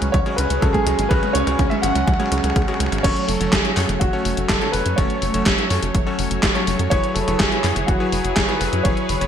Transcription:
Already playing: F#3 G#3 C#4 B4
0.02 C#2 G#3, closed hi-hat, high tom
0.12 C#2 F#3 C#5, kick, closed hi-hat, mid tom
0.26 C#3 G#3 C#4 F#4 G#4 C#5, closed hi-hat
0.36 C#2 C#4 B4, closed hi-hat, mid tom
0.50 C#2 F#4, closed hi-hat
0.60 C#2 C#3 C#4 F#4 G#4 A4 C#5, kick, closed hi-hat, mid tom, high tom
0.73 G#3 G#4, kick, closed hi-hat
0.86 C#2 C#3 F#3 C#4 F#4 G#4 C#5, closed hi-hat, mid tom
0.99 G#1 G#3, closed hi-hat
1.09 C#2 C#3 F#3 C#4 F#4 G#4 B4 C#5, kick, closed hi-hat, mid tom
1.23 G#3, closed hi-hat, mid tom
1.33 C#2 C#4 C#5, closed hi-hat, mid tom
1.47 C#2 C#3 C#4 F#4 G#4 C#5, closed hi-hat, mid tom
1.59 C#2 C#4, kick, closed hi-hat, mid tom
1.70 G#3 E5, closed hi-hat, mid tom
1.82 G#1 C#3 F#3 C#4 F#4 G#4 C#5 F#5, closed hi-hat, mid tom
1.95 C#2 G#3, closed hi-hat, mid tom, high tom
2.07 C#2 F#3, kick, closed hi-hat, mid tom
2.14 mid tom
2.19 C#3 G#3 C#4 F#4 G#4 C#5, closed hi-hat, mid tom
2.26 mid tom
2.32 C#2 G#4, closed hi-hat, mid tom
2.38 mid tom
2.44 C#2 G#4, closed hi-hat, mid tom
2.50 mid tom
2.56 C#2 G#3, kick, closed hi-hat, mid tom
2.62 mid tom
2.68 C#3 C#4 F#4 G#4 C#5, closed hi-hat, mid tom
2.74 mid tom
2.80 C#2 C#4, closed hi-hat, mid tom
2.86 mid tom
2.92 G#1 C#5, closed hi-hat, mid tom
2.98 mid tom
3.03 F#1 F#3 A3 C#4 F#4 A4 C#5, kick, closed hi-hat, crash
3.16 closed hi-hat
3.27 F#1 A4, open hi-hat
3.41 F#1 F#3 C#4 F#4 A4 C#5, closed hi-hat, high tom
3.51 F#1 G#4, kick, snare, clap, closed hi-hat
3.65 closed hi-hat
3.77 F#2 F#3 C#4 F#4 A4 C#5, clap, open hi-hat
3.89 F#1, closed hi-hat, high tom
4.00 F#1 F#4, kick, closed hi-hat
4.13 F#3 C#4 F#4 A4 C#5
4.25 F#1, open hi-hat
4.37 F#1, closed hi-hat
4.48 F#1 A4, kick, snare, clap, closed hi-hat, high tom
4.61 F#3 C#4 F#4 A4 C#5, closed hi-hat
4.72 F#1 B4, open hi-hat
4.86 F#2, closed hi-hat
4.96 F#1 F#3 C#4 F#4 A4 C#5, kick, closed hi-hat
5.10 closed hi-hat
5.22 F#1, open hi-hat
5.34 F#1 F#3 C#4 F#4 A4 C#5, closed hi-hat
5.46 F#1, kick, snare, clap, closed hi-hat
5.58 closed hi-hat
5.70 F#2 F#3 C#4 F#4 A4 C#5, open hi-hat
5.83 F#1, closed hi-hat
5.95 F#1, kick, closed hi-hat
6.07 F#3 C#4 F#4 A4 C#5
6.19 F#1, open hi-hat
6.31 F#1, closed hi-hat
6.43 F#1, kick, snare, clap, closed hi-hat
6.55 F#3 C#4 F#4 A4 C#5, closed hi-hat
6.67 F#1, open hi-hat
6.79 F#2, closed hi-hat
6.90 F#1 F#3 E4 G#4 B4 C#5, kick, closed hi-hat
7.04 closed hi-hat
7.14 F#1 A4, open hi-hat
7.28 F#1 F#3 E4 G#4 B4 C#5, closed hi-hat, high tom
7.38 F#1 G#4, kick, snare, clap, closed hi-hat
7.52 closed hi-hat
7.64 F#2 F#3 E4 G#4 B4 C#5, clap, open hi-hat
7.76 F#1, closed hi-hat, high tom
7.87 F#1 F#4, kick, closed hi-hat
8.00 F#3 E4 G#4 B4 C#5
8.12 F#1, open hi-hat
8.25 F#1, closed hi-hat
8.35 F#1 G#4, kick, snare, clap, closed hi-hat, high tom
8.48 F#3 E4 G#4 B4 C#5, closed hi-hat
8.59 F#1 B4, open hi-hat
8.73 F#2, closed hi-hat
8.83 F#1 F#3 E4 G#4 B4 C#5, kick, closed hi-hat
8.97 closed hi-hat
9.09 F#1, open hi-hat, high tom
9.21 F#1 F#3 E4 G#4 B4 C#5, closed hi-hat

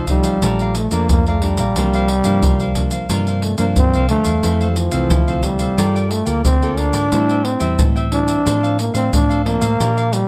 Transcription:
Already playing: C2 C3 A4 C5 F5
0.07 F3 G3 A3 D#4, pandeiro, maracas, surdo
0.23 A4 C5 F5, pandeiro, maracas
0.42 A#1 A#2 F3 A3 D4 A4 D5 F5 A#5, pandeiro, maracas, surdo
0.59 D5 F5 A#5, pandeiro, maracas
0.75 A3, muted cavaquinho stroke, pandeiro, maracas
0.91 F2 F3 A3 A#3 D4 D5 F5 A#5, pandeiro, maracas
1.09 F2 A#3, pandeiro, maracas, surdo
1.27 A3 D5 F5 A#5, pandeiro, maracas
1.42 F3 G3 A3 D4 A4 D5 F5 A#5, pandeiro
1.57 A#1 D5 F5 A#5, pandeiro, maracas
1.76 C2 C3 F3 A#3 D4 F4 A#4 C5 F5, pandeiro, maracas, surdo
1.93 A#4 C5 F5, pandeiro, maracas
2.08 muted cavaquinho stroke, pandeiro
2.24 G2 F3 A#3 D4 A#4 C5 F5, pandeiro, maracas
2.42 C2 G2 F4 A#4 C5 F5, pandeiro, maracas, surdo
2.60 A#4 C5 F5, pandeiro, maracas
2.75 F3 A#3 D4, pandeiro, maracas, surdo
2.91 A#4 C5 F5, pandeiro, maracas
3.09 G2 C3 F3 A#3 D4 F4 A#4 C5 F5, pandeiro, maracas, surdo
3.27 A#4 C5 F5, pandeiro, maracas
3.42 A3, muted cavaquinho stroke, pandeiro
3.58 G2 F3 A#3 D4 A#4 C5 F5, pandeiro, maracas
3.76 G2 C4, pandeiro, maracas, surdo
3.93 C2 A#4 C5 F5, pandeiro, maracas
4.09 D2 F3 A3 A#3 D4 F4 A#4 C5 F5, pandeiro
4.24 E2 A#4 C5 F5, pandeiro, maracas
4.43 F2 E3 A3 C4 E4 A4 C5 F5, pandeiro, maracas, surdo
4.60 A4 C5 F5, pandeiro, maracas
4.70 G3
4.76 F3, muted cavaquinho stroke, pandeiro, maracas
4.91 C2 E3 A3 C4 A4 C5 F5, pandeiro, maracas
5.10 D2 C3 E4 A4 C5 F5, pandeiro, maracas, surdo
5.27 E3 A3 C4 A4 C5 F5, pandeiro, maracas
5.43 G3, pandeiro, maracas, surdo
5.59 A4 C5 F5, pandeiro, maracas
5.77 G2 G3 A#3 F4 A4 A#4 D5 G5, pandeiro, maracas, surdo
5.95 A#4 D5 G5, pandeiro, maracas
6.10 A3, muted cavaquinho stroke, pandeiro
6.25 D2 A#3 F4 A4 A#4 D5 G5, pandeiro, maracas
6.45 D2 D3 C4, pandeiro, maracas, surdo
6.62 A#3 F4 A4 A#4 D5 G5, pandeiro, maracas
6.77 D4 F4 A#4 D5 G5, pandeiro
6.93 G#2 A#4 D5 G5, pandeiro, maracas
7.12 A2 G3 C4 E4 A4 C5 E5 G5, pandeiro, maracas, surdo
7.29 C5 E5 G5, pandeiro, maracas
7.44 C4, muted cavaquinho stroke, pandeiro
7.60 E2 G3 C4 E4 C5 E5 G5, pandeiro, maracas
7.79 A2 E3 A4 C5 E5 G5, pandeiro, maracas, surdo
7.96 C5 E5 G5, pandeiro, maracas
8.12 G3 C4 D4 E4, pandeiro
8.27 C5 E5 G5, pandeiro, maracas
8.45 A2 F3 C4 D4 A4 C5 F5, pandeiro, maracas, surdo
8.63 A4 C5 F5, pandeiro, maracas
8.79 A#3, muted cavaquinho stroke, pandeiro, maracas
8.94 A2 F3 C4 D4 A4 C5 F5, pandeiro, maracas
9.13 A2 D4, pandeiro, maracas, surdo
9.29 A4 C5 F5, pandeiro, maracas
9.45 F3 A#3 C4 D4 A4 C5 F5, pandeiro
9.61 A2 A4 C5 F5, pandeiro, maracas
9.80 A#2 F3 D4 G4 A#4 D5 F5, pandeiro, maracas, surdo
9.97 A#4 D5 F5, pandeiro, maracas
10.12 G3, muted cavaquinho stroke, pandeiro, maracas

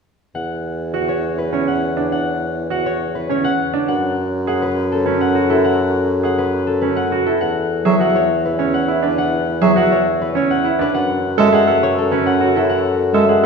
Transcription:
0.35 E2 F#5
0.94 F#4 F#5
1.08 C#5
1.38 B4
1.53 C#4 C#5
1.68 F#5
1.97 D4
2.12 F#5
2.70 F#4 F#5
2.86 C#5
3.15 B4
3.29 C#4 C#5
3.44 F#5
3.74 D4
3.88 F#2 F#5
4.47 G#4 F#5
4.62 B4
4.92 A4
5.06 C#4 B4
5.21 F#5
5.35 F#4
5.50 E4 A4
5.64 F#5
6.23 G#4 F#5
6.38 B4
6.67 A4
6.81 C#4 B4
6.96 F#5
7.12 F#4
7.26 E4 A4
7.41 E2 F#5
7.85 F#3 G#4 E5
8.00 F#4 F#5
8.15 C#5
8.45 B4
8.59 C#4 C#5
8.74 F#5
8.88 E4
9.03 D4 B4
9.18 F#5
9.62 F#3 G#4 E5
9.76 F#4 F#5
9.92 C#5
10.22 B4
10.35 C#4 C#5
10.51 F#5
10.64 E4
10.79 D4 B4
10.94 F#2 F#5
11.38 G#3 A4 E5
11.53 G#4 F#5
11.67 A4 B4
11.83 C#5
11.98 A4
12.12 C#4 B4
12.26 F#5
12.41 F#4
12.55 E4 A4
12.69 F#5
13.14 G#3 A4 E5
13.29 G#4 F#5

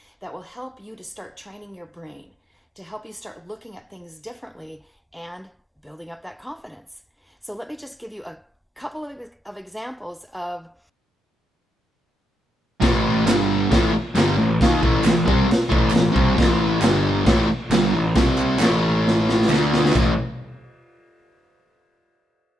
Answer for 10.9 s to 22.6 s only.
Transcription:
12.81 A1 A2 E3 A3, kick, snare, crash
13.25 G1 G2 D3 G3, snare, clap, crash
13.71 A1 A2 E3 A3, kick, snare, crash
13.94 muted distorted electric guitar stroke, muted picked electric bass stroke
14.15 G1 G2 D3 G3, snare, clap, crash
14.37 A1 A2 E3
14.61 D#2 D#3 A#3 D#4, kick, snare, crash
14.82 A1 A2 E3 A3, kick
15.03 A1 A2 E3, snare, clap, crash
15.26 C2 C3 G3 C4, kick
15.47 muted picked electric bass stroke, muted distorted electric guitar stroke, crash
15.52 snare
15.69 A1 A2 E3 A3, kick
15.91 A1 A2 E3, clap
15.95 snare, crash
16.12 C2 C3 G3 C4, kick
16.36 A1 A2 E3 A3, kick, crash
16.41 snare
16.81 G1 G2 D3 G3, snare, clap, crash
17.25 A1 A2 E3 A3, kick, snare, crash
17.48 muted distorted electric guitar stroke, muted picked electric bass stroke
17.70 G1 G2 D3 G3, snare, clap, crash
17.92 A1 A2 E3
18.15 C2 C3 G3 C4, kick, snare, crash
18.38 clap
18.59 A1 A2 E3 A3, snare, clap, crash
19.07 snare
19.29 snare
19.42 snare
19.49 D2 D3 A3 D4, clap
19.53 snare
19.74 snare
19.85 snare
19.93 A1 A2 E3 A3, kick, clap, crash

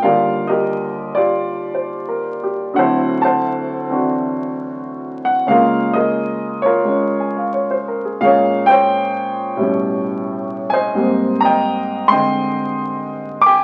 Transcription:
0.02 D#2 D3 G3 F4 A#4 D5 F5
0.47 G4 A#4 D#5
1.15 F4 G4 D5
1.75 C5
2.08 A#4
2.43 G4
2.74 D2 D3 F#3 A3 C4 F#5
2.78 E4 A4 C5
3.22 C5 F#5 A5
3.89 E3 C4 D4 F#4
5.25 F#5
5.47 C#3 G#3 A#3 G#4 F5
5.51 F4 A#4
5.93 G#4 A#4 D#5
6.62 F4 A#4 C#5
6.85 G#3 C#4
7.20 G#5
7.37 F5
7.54 C#5
7.71 C5
7.88 A#4
8.05 G#4
8.21 A#2 G#3 A#3 G#4 F5
8.25 C#4 C#5
8.66 C5 C#5 G5
9.57 A2 B2 G3
9.62 C#4
10.70 C5 D#5 G#5
10.95 G#2 G3 A#3 C4
11.41 A#5
11.45 D#5 G5
12.08 D3 G#3 C4 D#5 G5 C6
13.41 D6
13.46 G5 G#5

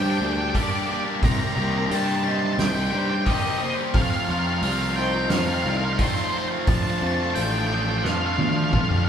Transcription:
Already playing: G2 G3 A#3 D4 G4 A4 C5 A5
0.02 A#3 D4 G4 G5
0.10 G5
0.18 D2 G3 D4 G5
0.22 A#3 D4 G4 D5
0.26 G5
0.33 G4 G5
0.38 A#3 D4 G5, muted distorted electric guitar stroke
0.50 G5
0.54 G3 A#3 D4 G4 A4 D5, kick, open hi-hat
0.63 D5
0.70 A#3 D4 G4 D5
0.79 D5
0.87 G3 A#3 D4 G4 D5
0.95 D5
1.04 A#3 D4 G4
1.21 C2 C3 D#3 G3 C4 D#4 G4 A#5 C6, kick, open hi-hat
1.32 A#5
1.39 A#5
1.47 A#5
1.55 C2 D#3 G3 A#3 C4 G4 A#4 A#5
1.62 A#5
1.71 C4 G4 A#5
1.76 G3 A#5
1.86 C3 A#5
1.90 G2 D#3 G3 C4 G4 D5 A5, open hi-hat
2.00 A5
2.07 A5
2.15 A5
2.23 D#3 G3 C4 G4 D#5 A5
2.31 A5
2.39 C4 G4 A5, muted distorted electric guitar stroke
2.44 G3 A5
2.53 A5
2.58 C2 D#3 G5, snare, open hi-hat
2.68 G5
2.75 G3 C4 G4 G5
2.84 G5
2.91 G2 D#3 G3 C4 D5 G5
2.95 G4 G5
3.06 G4 G5
3.11 G3 C4 G5, muted distorted electric guitar stroke
3.22 C3 D#5 G5
3.26 D#3 G3 C4 G4 D6, kick, open hi-hat
3.34 D#5
3.42 G3 C4 G4 D#5, snare
3.50 D#5
3.58 D#3 G3 A#3 C4 C5 D#5
3.62 G4 D#5
3.76 G3 C4 G4
3.93 F2 F3 A3 C4 F4 F5 A#5, kick, open hi-hat
4.02 F5
4.10 F5
4.17 F5
4.25 F2 F3 F5
4.29 A3 C4 F4 F5 A#5
4.39 F5
4.44 A3 C4 F4 F5
4.54 F5
4.61 C2 F3 A3 C4 F4 D5 F5, open hi-hat
4.96 F3 A3 C4 D#4 F4 C5 G5
5.13 A3 C4 F4, muted distorted electric guitar stroke
5.29 F2 D#3 F5, snare, open hi-hat
5.37 F5
5.46 C4 F4 F5
5.51 A3 F5
5.62 C2 F3 D#4 F5
5.66 A3 C4 F4 D5 F5
5.77 F5
5.82 A3 C4 F4 F5, muted distorted electric guitar stroke
5.93 F5
5.98 F3 A3 C4 F4 C5 D5, kick, open hi-hat
6.07 C5
6.14 C4 F4 C5, snare
6.18 A3 C5
6.30 F3 A3 C4 C5
6.35 F4 C5
6.49 A3 C4 F4
6.66 F2 F3 A3 D4 F4 A4 A5, kick, open hi-hat
6.75 A5
6.83 A5
6.90 A5
6.99 F2 F3 A3 C5 A5
7.03 D4 F4 A5
7.14 F4 A5
7.19 A3 D4 A5
7.31 F3 A5
7.35 A1 A3 D4 F4 D5 G5, open hi-hat
7.42 G5
7.51 G5
7.58 G5
7.67 F3 A3 D4 G5 D#6
7.71 F4 G5
7.82 F4 G5
7.87 A3 D4 G5, muted distorted electric guitar stroke
7.98 G5
8.03 F2 F3 F5, snare
8.12 F5
8.18 D4 F4 F5
8.23 A3 F5
8.33 F5
8.38 D2 F3 A3 D4 F4 D5 F5, high tom
8.49 F5
8.54 A3 D4 F4 F5, muted distorted electric guitar stroke
8.64 F5
8.72 F2 F3 A3 D4 F4 D5 F5, kick, mid tom
8.81 F5
8.89 A3 D4 F4 F5, mid tom
8.98 F5
9.05 F5

